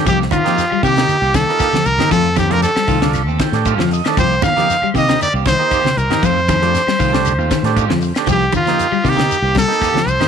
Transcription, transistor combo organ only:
0.44 A#3 D#4 G4
0.97 A#3 D#4 G4
1.49 A#3 D#4 F4
1.99 A#3 D#4 G4
2.50 A3 D4 G4
3.01 A3 D4 F4
3.40 G5
3.54 A3 D4 G4
3.67 F5
3.93 D#5
4.07 A3 D4 A4
4.56 A#3 D#4 G4
5.08 A#3 D#4 G4
5.59 A#3 D#4 G4
6.10 A#3 D#4 G4
6.62 A3 D4 G4
7.13 A3 D4 G4
7.65 A3 D4 G4
8.18 A3 D4 G4
8.68 A#3 D#4 G4
9.16 A#3 D#4 G4
9.68 A#3 D#4 G4
10.20 A#3 D#4 G4

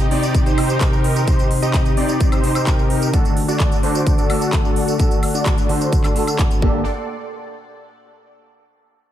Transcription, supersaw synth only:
0.11 D#4 G4 D5
0.46 D#4 G4 C5
0.81 D#4 G4 A#4
1.28 D#4 G4 C5
1.62 D#4 G4 D#5
1.97 D#4 G4 D5
2.32 D#4 G4 C5
2.67 D#4 G4 A#4
3.13 D4 F#4 A4
3.48 D4 F#4 D5
3.83 D4 F#4 C5
4.18 D4 F#4 A4
4.53 D4 A4
4.99 D4 F#4 A4
5.34 D4 F#4 D5
5.69 D4 F#4 C5
6.04 D4 F#4 A4
6.27 D4 F#4 A4
6.62 A#3 D4 G4 A4 D5

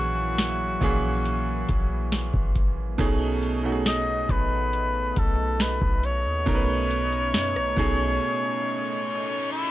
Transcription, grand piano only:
Already playing: A#2 E3 C#4 G#4
0.81 A#2 E3 C#4 G#4
2.98 B2 A3 C#4 D#4 G#4
3.63 B2 A3 C#4 D#4 F#4
3.72 G#4
6.46 B2 A3 C#4 D#4 A#4
6.55 B4
7.76 B2 A3 C#4 D#4 G#4

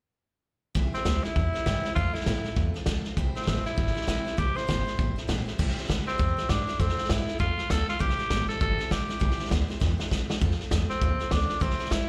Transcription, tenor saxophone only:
0.94 C4
1.24 E4
1.95 F4
2.14 E4
3.36 C4
3.66 E4
4.38 G4
4.57 C5
6.07 C4
6.49 D4
6.80 C4
7.11 E4
7.40 F4
7.70 A4
7.89 F4
8.00 G4
8.49 A4
8.61 A4
8.92 G4
10.90 C4
11.32 D4
11.61 C4
11.93 E4

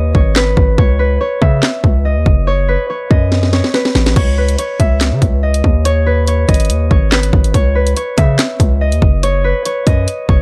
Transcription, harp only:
Already playing: B4 C#5 D#5
0.15 C#5
0.36 B4
0.78 C#5
0.99 B4
1.21 C#5
1.42 E5
2.05 D#5
2.47 C#5
2.68 B4
2.90 C#5
3.11 D#5
3.53 C#5
3.74 B4
4.16 C#5
4.38 B4
4.59 C#5
4.80 E5
5.43 D#5
5.85 C#5
6.06 B4
6.28 C#5
6.48 D#5
6.91 C#5
7.12 B4
7.54 C#5
7.75 B4
7.97 C#5
8.18 E5
8.81 D#5
9.23 C#5
9.44 B4
9.66 C#5
9.87 D#5
10.29 C#5

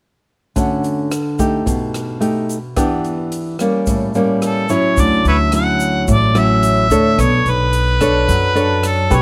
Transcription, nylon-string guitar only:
0.56 D3 A3 C#4 F#4
1.39 A3 D#4 G4
1.66 B2
2.20 A3 D#4 G4
2.76 E3 B3 D4 G4
3.60 G3 A#3 C#4
3.87 A2
4.15 G3 A#3 C#4
4.69 F#3 C#4 E4
4.98 D3
5.53 F#3 C#4 E4
6.08 A2
6.35 F#3 C#4 E4
6.91 D4 A4 C#5
7.18 B3
8.01 D4 A4 C#5
8.28 F#3
8.55 D4 A4 C#5
9.10 C#4 G4 B4

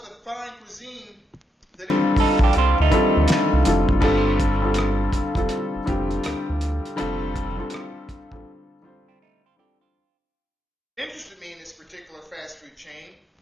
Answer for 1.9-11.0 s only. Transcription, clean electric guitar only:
2.20 D#4 A4
2.44 D4 G4
2.58 C4 F4
2.82 A3 D#4
9.08 G3 C4
9.22 A3 D#4
9.46 C4 F4
9.59 D4 G4
9.81 C4 F4

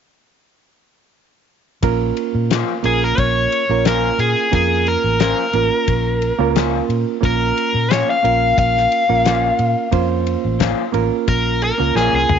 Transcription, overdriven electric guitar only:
2.85 G#4
3.04 A#4
3.19 C#5
3.87 A#4
4.20 G#4
4.55 G#4
4.88 A#4
5.21 A#4
7.25 A#4
7.92 C#5
8.10 F5
8.59 F5
11.29 A#4
11.64 A#4
11.96 G#4
12.16 G#4

